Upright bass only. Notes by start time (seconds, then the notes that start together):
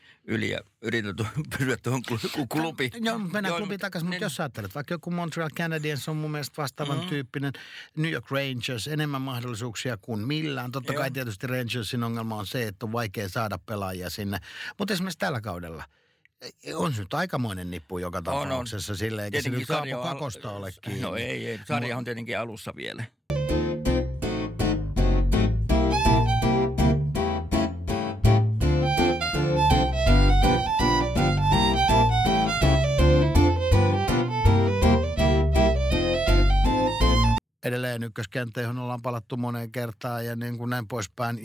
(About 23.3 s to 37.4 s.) Already playing: D2
23.50 D#2
23.86 C2
24.22 A1
24.59 G#1
24.96 F#1
25.33 A1
25.69 C2
26.05 A#1
26.42 C2
26.78 D2
27.15 E2
27.52 F2
27.88 G2
28.23 A2
28.60 D2
28.97 E2
29.33 D2
29.70 C2
30.06 G1
30.42 B1
30.66 muted upright bass stroke
30.79 B1
31.16 G1
31.52 C2
31.89 A#1
32.25 A1
32.61 C#2
32.98 D2
33.35 F2
33.71 G2
34.08 B2
34.45 G2
34.81 E2
35.17 D2
35.55 C2
35.91 F1
36.27 G1
36.63 A1
37.00 A#1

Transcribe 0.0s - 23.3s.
yli ja yritän pysyä tuohon klubi. Joo, mennään klubiin takaisin, mutta niin. jos ajattelet, vaikka joku Montreal Canadiens on mun mielestä vastaavan mm-hmm. tyyppinen, New York Rangers, enemmän mahdollisuuksia kuin millään. Totta Joo. kai tietysti Rangersin ongelma on se, että on vaikea saada pelaajia sinne, mutta esimerkiksi tällä kaudella on se nyt aikamoinen nippu joka tapauksessa on, on. sille, eikä tietenkin se nyt Kakosta ole kiinni. No ei, ei. sarja on tietenkin alussa vielä